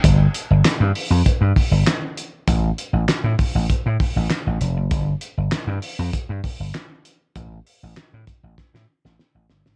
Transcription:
<<
  \new Staff \with { instrumentName = "Slap bass" } { \clef bass \time 4/4 \key a \phrygian \tempo 4 = 98 g,,8 r16 g,,16 r16 g,16 r16 f,16 r16 g,16 r16 g,,16 r4 | a,,8 r16 a,,16 r16 a,16 r16 a,,16 r16 a,16 r16 a,,16 r16 a,,16 f,,16 fis,,16 | g,,8 r16 g,,16 r16 g,16 r16 f,16 r16 g,16 r16 g,,16 r4 | a,,8 r16 a,,16 r16 a,16 r16 a,,16 r16 a,16 r16 a,,16 r16 a,,16 g,,16 aes,,16 | }
  \new DrumStaff \with { instrumentName = "Drums" } \drummode { \time 4/4 <hh bd>8 hh8 <hc hh sn>8 hho8 <hh bd>8 <hho bd>8 <hc hh sn>8 hh8 | <hh bd>8 hh8 <hc hh sn>8 <hho bd>8 <hh bd>8 <hho bd>8 <hc hh sn>8 hh8 | <hh bd>8 hh8 <hc hh sn>8 hho8 <hh bd>8 <hho bd>8 <hc hh sn>8 hh8 | <hh bd>8 hho8 <hc hh sn>8 <hh bd>8 <bd sn>16 sn8 sn16 sn8 sn16 sn16 | }
>>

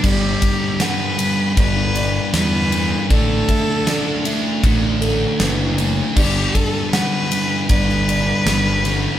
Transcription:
<<
  \new Staff \with { instrumentName = "Felt piano" } { \time 4/4 \key g \major \tempo 4 = 78 d''4 fis''4 d''8 d''4 r8 | d''8 e''8 d''8 e''4 a'8 b'4 | d''4 fis''4 d''8 d''4 r8 | }
  \new Staff \with { instrumentName = "Cello" } { \time 4/4 \key g \major g'4 b'4 b'4 b'4 | a'2 r2 | g'8 a'8 b'4 b'2 | }
  \new Staff \with { instrumentName = "Distorted electric guitar" } { \clef bass \time 4/4 \key g \major <g, d g>4 <g, d g>8 <g, d g>8 <g, d g>4 <g, d g>8 <g, d g>8 | <d a d'>4 <d a d'>8 <d a d'>8 <d a d'>4 <d a d'>8 <d a d'>8 | <g, d g>4 <g, d g>8 <g, d g>8 <g, d g>4 <g, d g>8 <g, d g>8 | }
  \new Staff \with { instrumentName = "Distorted electric guitar" } { \clef bass \time 4/4 \key g \major <g, d g>4 <g, d g>8 <g, d g>8 <g, d g>4 <g, d g>8 <g, d g>8 | <d a d'>4 <d a d'>8 <d a d'>8 <d a d'>4 <d a d'>8 <d a d'>8 | <g, d g>4 <g, d g>8 <g, d g>8 <g, d g>4 <g, d g>8 <g, d g>8 | }
  \new Staff \with { instrumentName = "Fingered electric bass" } { \clef bass \time 4/4 \key g \major g,,8 r4. g,,4 e,4 | a,,8 r4. a,,4 fis,,4 | g,,8 r4. g,,4 g,,4 | }
  \new DrumStaff \with { instrumentName = "Drums" } \drummode { \time 4/4 <cymc bd>8 <bd cymr>8 <cymr sn>8 cymr8 <bd cymr>8 cymr8 <cymr sn>8 cymr8 | <bd cymr>8 <bd cymr>8 <cymr sn>8 cymr8 <bd cymr>8 cymr8 <cymr sn>8 cymr8 | <cymc bd>8 <bd cymr>8 <cymr sn>8 cymr8 <bd cymr>16 sn16 cymr8 <cymr sn>8 <cymr sn>8 | }
>>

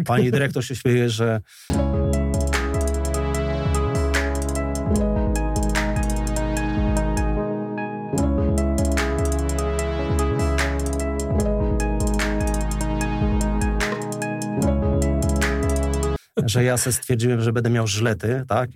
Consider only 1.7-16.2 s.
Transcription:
<<
  \new Staff \with { instrumentName = "Tine electric piano" } { \time 4/4 \key cis \minor \tempo 4 = 149 cis'8 gis'8 e''8 cis'8 gis'8 e''4 gis'8 | e''8 cis'8 gis'8 e''8 cis'4 e''4 | gis8 dis'8 gis''8 gis8 dis'8 gis''4 dis'8 | gis''8 gis8 dis'8 gis''8 gis4 gis''4 |
cis'8 gis'8 e''8 cis'8 gis'8 e''4 gis'8 | e''8 cis'8 gis'8 e''8 cis'4 e''4 | gis8 dis'8 gis''8 gis8 dis'8 gis''4 dis'8 | gis''8 gis8 dis'8 gis''8 gis4 gis''4 |
cis'8 gis'8 e''8 cis'8 gis'8 e''4 gis'8 | }
  \new Staff \with { instrumentName = "Felt piano" } { \time 4/4 \key cis \minor <cis gis e' cis''>1~ | <cis gis e' cis''>1 | <gis gis' b' dis''>1~ | <gis gis' b' dis''>1 |
<cis gis e' cis''>1~ | <cis gis e' cis''>1 | <gis gis' b' dis''>1~ | <gis gis' b' dis''>1 |
<cis gis e' cis''>1 | }
  \new Staff \with { instrumentName = "Analog synth pad" } { \clef bass \time 4/4 \key cis \minor << { <cis e e'>1~ | <cis e e'>1 | <b, dis dis'>1~ | <b, dis dis'>1 |
<cis e e'>1~ | <cis e e'>1 | <b, dis dis'>1~ | <b, dis dis'>1 |
<cis e e'>1 | } \\ { gis1~ | gis1~ | gis1~ | gis1 |
gis1~ | gis1~ | gis1~ | gis1~ |
gis1 | } >> }
  \new Staff \with { instrumentName = "808-style bass" } { \clef bass \time 4/4 \key cis \minor cis,8 cis,16 cis,8. cis,8 b,,16 cis,16 cis,4.~ | cis,8. cis,8 cis16 cis,2~ cis,16 cis,16 | gis,,8 gis,,16 gis,,8. gis,,4 gis,,4.~ | gis,,8 gis,,16 gis,,8. gis,,8 r2 |
cis,8 cis,16 cis,8. cis,8 b,,16 cis,16 cis,4.~ | cis,8. cis,8 cis16 cis,2~ cis,16 cis,16 | gis,,8 gis,,16 gis,,8. gis,,4 gis,,4.~ | gis,,8 gis,,16 gis,,8. gis,,8 r2 |
cis,8 cis,16 cis,8. cis,8 b,,16 cis,16 cis,4. | }
  \new DrumStaff \with { instrumentName = "Drums" } \drummode { \time 4/4 hh4 \tuplet 3/2 { hh16 r16 r16 hh16 hh16 hh16 <hc hh>16 r16 r16 hh16 hh16 hh16 } hh16 hh16 hh8 | hh4 hh8 hho8 \tuplet 3/2 { <hc hh>16 r16 r16 hh16 hh16 hh16 } hh8 hh8 | hh4 \tuplet 3/2 { hh16 r16 r16 hh16 hh16 hh16 <hc hh>16 r16 r16 hh16 hh16 hh16 } hh16 hh16 hh8 | hh4 hh8 hh8 r4 r4 |
hh4 \tuplet 3/2 { hh16 r16 r16 hh16 hh16 hh16 <hc hh>16 r16 r16 hh16 hh16 hh16 } hh16 hh16 hh8 | hh4 hh8 hho8 \tuplet 3/2 { <hc hh>16 r16 r16 hh16 hh16 hh16 } hh8 hh8 | hh4 \tuplet 3/2 { hh16 r16 r16 hh16 hh16 hh16 <hc hh>16 r16 r16 hh16 hh16 hh16 } hh16 hh16 hh8 | hh4 hh8 hh8 <hc hh>16 ss16 hh16 hh16 hh8 hh8 |
hh4 \tuplet 3/2 { hh16 r16 r16 hh16 hh16 hh16 <hc hh>16 r16 r16 hh16 hh16 hh16 } hh16 hh16 hh8 | }
>>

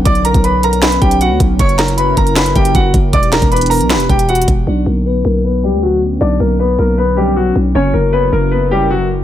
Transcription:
<<
  \new Staff \with { instrumentName = "Grand piano" } { \time 4/4 \key b \minor \tempo 4 = 156 <d'' d'''>8 <ais' ais''>8 <b' b''>8 <ais' ais''>8 <b' b''>8 <g' g''>8 <fis' fis''>8 r8 | <cis'' cis'''>8 <ais' ais''>8 <b' b''>8 <ais' ais''>8 <b' b''>8 <g' g''>8 <fis' fis''>8 r8 | <d'' d'''>8 <ais' ais''>8 <b' b''>8 <ais' ais''>8 <b' b''>8 <g' g''>8 <fis' fis''>8 r8 | <d' d''>8 <ais ais'>8 <b b'>8 <ais ais'>8 <b b'>8 <g g'>8 <fis fis'>8 r8 |
<d' d''>8 <ais ais'>8 <b b'>8 <ais ais'>8 <b b'>8 <g g'>8 <fis fis'>8 r8 | <cis' cis''>8 <ais ais'>8 <b b'>8 <ais ais'>8 <b b'>8 <g g'>8 <fis fis'>8 r8 | }
  \new Staff \with { instrumentName = "Analog synth pad" } { \time 4/4 \key b \minor <d b cis'>1 | <fis e' ais'>1 | <e b d' g'>1 | <d b cis'>1~ |
<d b cis'>1 | <fis e' ais'>1 | }
  \new Staff \with { instrumentName = "808-style bass" } { \clef bass \time 4/4 \key b \minor b,,8. b,,4.~ b,,16 b,,8. d,16 b,,8 | fis,,4. fis,,4 fis,,8 fis,,8 fis,,8 | e,,8. e,,4 b,,16. e,,16. e,,4 e,,8 | b,,8 b,,4 b,,4~ b,,16 d,4~ d,16 |
b,,8 b,,4 b,,2 b,,8 | fis,,8 fis,,4 fis,,2~ fis,,8 | }
  \new DrumStaff \with { instrumentName = "Drums" } \drummode { \time 4/4 <hh bd>16 hh16 hh16 <hh bd>16 hh8 hh16 hh16 <hc hh sn>16 hh16 <hh bd>16 hh16 hh8 <hh bd>8 | <hh bd>16 hh16 <hc hh sn>16 hh16 hh8 <hh bd>16 hh16 <hc hh sn>16 hh16 <hh bd>16 hh16 <hh bd>8 <hh bd>8 | <hh bd>16 hh16 <hc hh sn>16 <hh bd>16 hh32 hh32 hh32 hh32 hho16 hh16 <hc hh sn>16 hh16 <hh bd>16 hh16 \tuplet 3/2 { hh16 hh16 hh16 <hh bd>16 r16 r16 } | r4 r4 r4 r4 |
r4 r4 r4 r4 | r4 r4 r4 r4 | }
>>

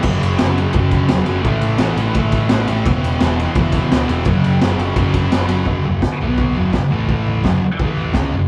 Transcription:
<<
  \new Staff \with { instrumentName = "Distorted electric guitar" } { \clef bass \time 4/4 \key fis \minor \tempo 4 = 170 <fis, cis fis>4 <fis, cis fis>8 <cis fis>8 <fis, cis fis>4 <fis, cis fis>8 <cis fis>8 | <a, e a>4 <a, e a>8 <e a>8 <a, e a>4 <a, e a>8 <e a>8 | <e, b, e>4 <e, b, e>8 <b, e>8 <e, b, e>4 <e, b, e>8 <b, e>8 | <fis, cis fis>4 <fis, cis fis>8 <cis fis>8 <fis, cis fis>4 <fis, cis fis>8 <cis fis>8 |
<fis, cis fis>8 <fis, cis>8 r8 <b, fis b>4 <fis, cis fis>8 <fis, cis>8 <a, e a>8~ | <a, e a>4 <fis, cis fis>8 r8 <a, e a>4 <cis gis cis'>8 <fis, cis>8 | }
  \new Staff \with { instrumentName = "Picked electric bass" } { \clef bass \time 4/4 \key fis \minor fis,,8 fis,,8 fis,,4 fis,,4 e,,8 fis,,8 | a,,8 a,,8 a,,8 a,,8 a,,8 a,,8 a,,8 a,,8 | e,,8 e,,8 e,,4 e,,4 d,8 e,,8 | fis,,8 fis,,8 fis,,8 fis,,8 fis,,8 fis,,8 fis,,8 fis,,8 |
fis,,8 fis,,8 r8 b,,4 fis,,8 fis,,8 a,,8~ | a,,4 fis,,8 r8 a,,4 cis,8 fis,,8 | }
  \new DrumStaff \with { instrumentName = "Drums" } \drummode { \time 4/4 <cymc bd>8 cymr8 <cymr sn>8 cymr8 <bd cymr>8 <bd cymr>8 <cymr sn>8 cymr8 | <bd cymr>8 cymr8 <cymr sn>8 cymr8 <bd cymr>8 <bd cymr>8 <cymr sn>8 cymr8 | <bd cymr>8 cymr8 <cymr sn>8 cymr8 <bd cymr>8 <bd cymr>8 <cymr sn>8 cymr8 | <bd cymr>8 cymr8 <cymr sn>8 cymr8 <bd cymr>8 <bd cymr>8 <cymr sn>8 cymr8 |
<bd tomfh>8 tomfh8 <bd sn tomfh>8 tomfh8 <bd tomfh>8 tomfh8 <bd sn tomfh>8 tomfh8 | <bd tomfh>8 tomfh8 <bd sn tomfh>8 tomfh8 <bd tomfh>8 tomfh8 <bd sn tomfh>8 tomfh8 | }
>>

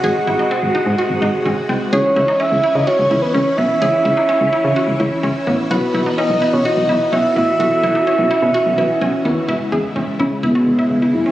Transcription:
<<
  \new Staff \with { instrumentName = "Soft synth lead" } { \time 4/4 \key e \major \tempo 4 = 127 fis''2~ fis''8 r4. | cis''4 e''8. dis''16 cis''8. b'16 cis''8 e''8~ | e''2~ e''8 r4. | b'4 dis''8. cis''16 dis''4 e''8 e''8~ |
e''2. r4 | r4. cis'8 b4 b8 e'8 | }
  \new Staff \with { instrumentName = "Synth keys" } { \time 4/4 \key e \major <fis' gis' dis''>1 | <cis' e' cis''>1 | <cis' e' cis''>1 | <e' fis' b'>1 |
<e' fis' a'>2~ <e' fis' a'>8 <e' fis' b'>4. | r1 | }
  \new Staff \with { instrumentName = "Synth arpeggio sound" } { \time 4/4 \key e \major gis'8 e'16 dis'16 bis8 dis'8 fis'8 dis'8 cis'8 bis8 | gis'8 e'16 dis'16 cis'8 e'8 fis'8 e'8 cis'8 b8 | gis'8 e'16 dis'16 cis'8 e'8 fis'8 e'8 cis'8 b8 | fis'8 e'16 dis'16 cis'8 e'8 fis'8 e'8 cis'8 b8 |
fis'8 e'16 dis'16 cis'8 e'8 fis'8 e'8 cis'8 b8 | e'8 gis'8 cis'8 e'8 e'16 fis'8 e'8 e'8 cis'16 | }
  \new Staff \with { instrumentName = "String machine" } { \time 4/4 \key e \major << { <bis, fis'>1 | <e e'>1~ | <e e'>1 | <e fis'>1~ |
<e fis'>1 | <cis e'>1 | } \\ { gis1 | cis'1~ | cis'1 | b1 |
cis'1 | gis1 | } >> }
  \new Staff \with { instrumentName = "FM bass" } { \clef bass \time 4/4 \key e \major gis,,16 r16 gis,,16 r8 gis,,16 r16 gis,16 r16 gis,,16 gis,,16 r16 gis,,16 r16 bis,,16 r16 | cis,16 r16 cis,16 r8 cis,16 r16 cis16 r16 cis,16 cis,16 r16 cis,16 r16 b,,16 r16 | cis,16 r16 cis,16 r8 cis,16 r16 cis16 r16 cis,16 cis,16 r16 cis,16 r16 a,,16 r16 | b,,16 r16 b,,16 r8 b,,16 r16 b,16 r16 b,,16 b,,16 r16 b,,16 r16 a,,16 r16 |
b,,16 r16 b,,16 r8 b,,16 r16 b,16 r16 b,,16 b,,16 r16 b,,16 r16 dis,16 r16 | e,,16 r16 e,16 r16 e,,16 r16 e,,16 r16 e,,16 r16 e,,16 r16 e,,16 r16 fis,,16 r16 | }
>>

